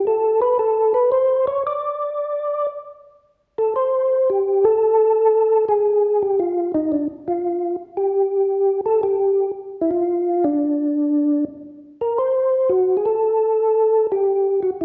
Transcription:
0.07 0.40 A4 loud
0.42 0.58 B4 loud
0.59 0.93 A4 medium
0.94 1.10 B4 loud
1.12 1.45 C5 loud
1.47 1.63 C#5 loud
1.67 2.67 D5 medium
3.58 3.74 A4 loud
3.76 4.29 C5 medium
4.30 4.65 G4 medium
4.64 5.65 A4 loud
5.69 6.23 G#4 medium
6.22 6.39 G4 medium
6.39 6.72 F4 medium
6.74 6.92 D#4 medium
6.92 7.08 D4 medium
7.28 7.76 F4 medium
7.97 8.81 G4 medium
8.86 9.01 A4 loud
9.03 9.51 G4 medium
9.81 9.90 E4 medium
9.91 10.44 F4 loud
10.44 11.45 D4 medium
12.01 12.18 A#4 medium
12.18 12.72 C5 medium
12.69 12.97 F#4 medium
12.97 13.06 G#4 medium
13.05 14.07 A4 loud
14.12 14.60 G4 medium
14.63 14.70 F#4 medium
14.81 14.84 E4 medium

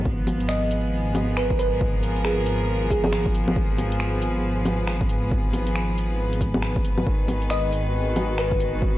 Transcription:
0.00 8.98 B3 medium
0.05 7.05 G#1 medium
0.05 7.06 F3 medium
0.05 kick loud
0.27 closed hi-hat medium
0.27 low bongo soft
0.40 closed hi-hat soft
0.44 8.77 G#4 medium
0.48 0.84 D#5 medium
0.48 finger snap loud
0.71 closed hi-hat medium
1.15 closed hi-hat medium
1.15 low bongo medium
1.26 4.20 A#4 medium
1.37 1.57 B4 medium
1.37 finger snap loud
1.50 kick loud
1.59 1.83 B4 medium
1.59 closed hi-hat medium
1.81 kick loud
2.03 closed hi-hat medium
2.16 closed hi-hat soft
2.25 2.48 G#4 medium
2.25 finger snap loud
2.46 closed hi-hat medium
2.91 2.99 G#4 medium
2.91 kick loud
2.91 closed hi-hat medium
3.04 3.10 G#4 medium
3.04 low bongo medium
3.13 finger snap loud
3.26 kick loud
3.35 closed hi-hat medium
3.48 low bongo medium
3.56 kick loud
3.78 closed hi-hat medium
3.78 low bongo soft
3.92 closed hi-hat soft
4.00 finger snap loud
4.06 8.98 B4 medium
4.22 closed hi-hat medium
4.65 closed hi-hat medium
4.65 low bongo medium
4.87 finger snap loud
5.01 kick loud
5.09 closed hi-hat medium
5.32 kick loud
5.53 closed hi-hat medium
5.53 low bongo soft
5.67 closed hi-hat soft
5.76 finger snap loud
5.98 closed hi-hat medium
6.33 closed hi-hat soft
6.41 kick loud
6.41 closed hi-hat medium
6.54 low bongo medium
6.62 finger snap loud
6.76 kick loud
6.85 closed hi-hat medium
6.98 low bongo medium
7.06 8.98 G#1 medium
7.06 8.98 D#3 medium
7.06 kick loud
7.28 closed hi-hat medium
7.28 low bongo soft
7.42 closed hi-hat soft
7.50 7.86 D#5 medium
7.50 finger snap loud
7.72 closed hi-hat medium
7.85 8.98 F#4 medium
8.16 closed hi-hat medium
8.16 low bongo medium
8.38 8.59 B4 loud
8.38 finger snap loud
8.52 kick loud
8.60 closed hi-hat medium
8.82 kick loud

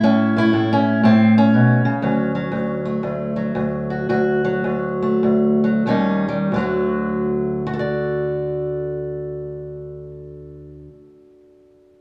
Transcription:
0.00 0.52 A2 medium
0.00 0.70 C#4 loud
0.00 0.36 E4 medium
0.37 2.02 A3 soft
0.37 1.20 E4 loud
0.53 1.02 A2 medium
0.73 1.04 C#4 medium
1.03 1.53 A2 medium
1.03 1.36 C4 medium
1.38 2.85 C#4 medium
1.54 1.85 B2 medium
1.85 2.03 C#3 medium
2.02 2.51 D2 medium
2.02 2.35 F#3 medium
2.35 3.35 F#3 soft
2.52 3.02 D2 medium
2.85 5.01 A3 medium
3.03 3.54 D2 medium
3.36 4.43 F#3 soft
3.55 4.08 D2 medium
3.90 4.07 F#4 medium
4.09 4.63 D2 medium
4.09 5.84 F#4 medium
4.45 5.63 F#3 medium
4.64 5.22 D2 medium
5.02 5.86 A3 medium
5.23 5.85 D2 medium
5.64 5.86 F#3 medium
5.86 6.50 D#2 medium
5.86 6.50 D#3 medium
5.86 6.27 G3 medium
5.86 6.51 C#4 medium
5.86 6.51 D#4 medium
6.29 6.50 G3 medium
6.52 10.88 D2 medium
6.52 10.90 D3 medium
6.56 7.66 F#3 medium
6.56 7.73 A3 medium
6.60 7.67 F#4 medium
7.67 12.00 F#4 medium
7.74 12.00 A4 medium
7.79 12.00 D5 medium

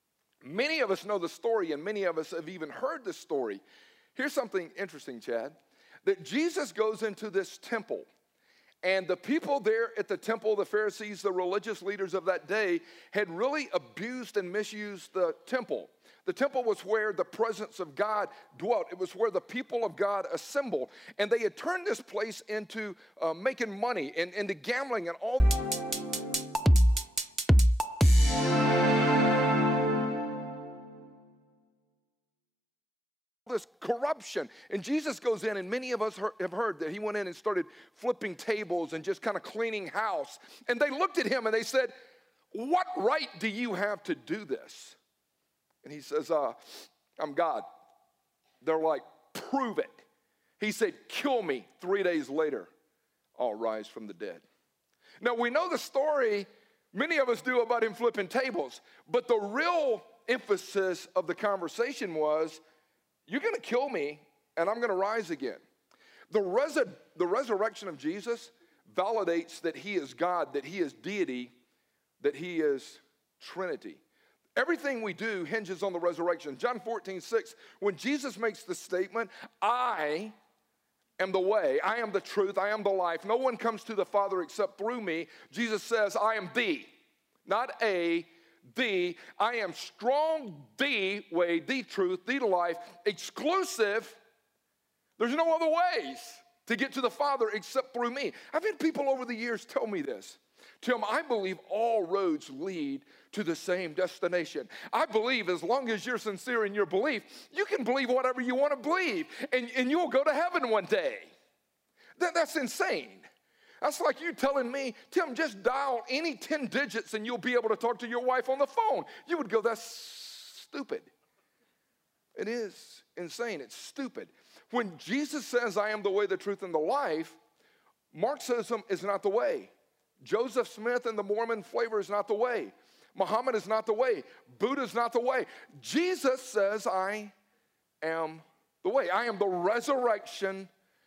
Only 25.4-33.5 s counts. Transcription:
25.40 26.30 D3 medium
25.40 26.30 A3 medium
25.40 26.30 C4 medium
25.40 26.30 F4 medium
25.40 26.32 G4 medium
25.51 closed hi-hat medium
25.72 closed hi-hat soft
25.92 closed hi-hat medium
26.13 closed hi-hat soft
26.34 closed hi-hat medium
26.55 closed hi-hat soft
26.55 low woodblock medium
26.66 kick loud
26.76 closed hi-hat medium
26.97 closed hi-hat soft
27.18 closed hi-hat medium
27.38 closed hi-hat soft
27.49 kick medium
27.59 closed hi-hat medium
27.80 closed hi-hat soft
27.80 low woodblock soft
28.01 31.04 D3 medium
28.01 31.04 A3 medium
28.01 31.04 C4 medium
28.01 31.04 F4 medium
28.01 31.04 A4 medium
28.01 kick loud
28.01 crash medium

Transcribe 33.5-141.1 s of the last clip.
this corruption. And Jesus goes in, and many of us have heard that he went in and started flipping tables and just kind of cleaning house. And they looked at him and they said, What right do you have to do this? And he says, uh, I'm God. They're like, Prove it. He said, Kill me three days later. I'll rise from the dead. Now, we know the story, many of us do about him flipping tables, but the real emphasis of the conversation was, You're gonna kill me, and I'm gonna rise again. The, res- the resurrection of Jesus validates that he is God, that he is deity, that he is Trinity. Everything we do hinges on the resurrection. John 14, 6, when Jesus makes the statement, I am the way, I am the truth, I am the life, no one comes to the Father except through me, Jesus says, I am the, not a, the. I am strong, the way, the truth, the life, exclusive. There's no other ways to get to the Father except through me. I've had people over the years tell me this. Tim, I believe all roads lead to the same destination. I believe as long as you're sincere in your belief, you can believe whatever you want to believe, and, and you'll go to heaven one day. That, that's insane. That's like you telling me, Tim, just dial any 10 digits and you'll be able to talk to your wife on the phone. You would go, that's stupid. It is insane. It's stupid. When Jesus says, I am the way, the truth, and the life, Marxism um, is not the way. Joseph Smith and the Mormon flavor is not the way. Muhammad is not the way. Buddha is not the way. Jesus says, I am the way. I am the resurrection